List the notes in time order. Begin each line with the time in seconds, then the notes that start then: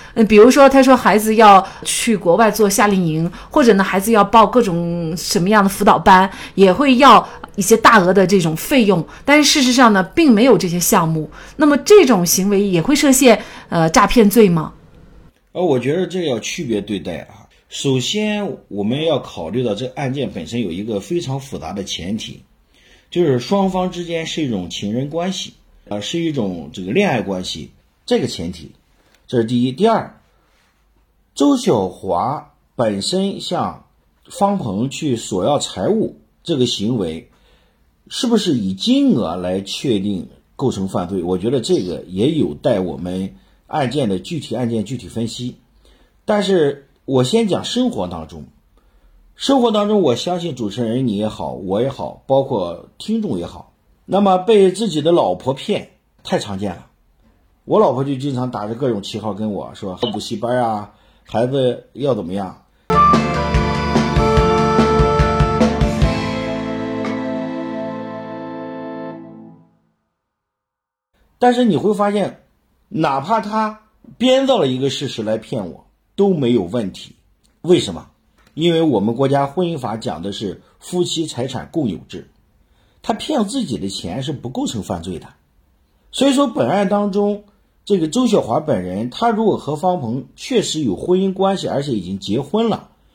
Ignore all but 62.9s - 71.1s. Already playing: F3 A3 D4 F4 A4 D5 F5 D6
62.92 D2 A3 D4 F4 D5, ride
63.12 D2 D3 A3 D4 F4 A4 C5, snare, ride
63.34 D2 A3 D4 F4 B4, ride
63.54 D2 D3 A3 D4 F4 A4, kick, ride
63.75 D2 A3 D4 F4 A4, ride
63.95 D2 D3 A3 D4 F4 A4, snare, ride
64.16 C2 A3 D4 F4 A4, kick, open hi-hat, ride
64.37 D2 D3 F3 A3 D4 F4 A4, kick, hi-hat pedal, ride
64.57 D2 A3 D4 F4, ride
64.77 D2 D3 A3 D4 F4 A4 B4, snare, ride
64.99 D2 A3 D4 F4, kick, ride
65.19 D2 D3 A3 D4 F4 A4, kick, ride
65.40 D2 A3 D4 F4 A4, kick, ride
65.60 D2 D3 A3 D4 F4 A4, snare, ride
65.81 G1 A3 D4 F4, kick, open hi-hat, ride
65.97 A2 C4
66.02 A1 A2 E3 A3 C4 E4 A4 C5 E5, kick, crash
66.06 A3 C4 A4
66.14 E4
67.05 cross-stick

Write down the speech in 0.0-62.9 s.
嗯，比如说，他说孩子要去国外做夏令营，或者呢，孩子要报各种什么样的辅导班，也会要一些大额的这种费用。但是事实上呢，并没有这些项目。那么这种行为也会涉嫌呃诈骗罪吗？呃，我觉得这要区别对待啊。首先，我们要考虑到这案件本身有一个非常复杂的前提。就是双方之间是一种情人关系，啊，是一种这个恋爱关系，这个前提，这是第一。第二，周小华本身向方鹏去索要财物这个行为，是不是以金额来确定构成犯罪？我觉得这个也有待我们案件的具体案件具体分析。但是我先讲生活当中。生活当中，我相信主持人你也好，我也好，包括听众也好，那么被自己的老婆骗太常见了。我老婆就经常打着各种旗号跟我说补习班啊，孩子要怎么样。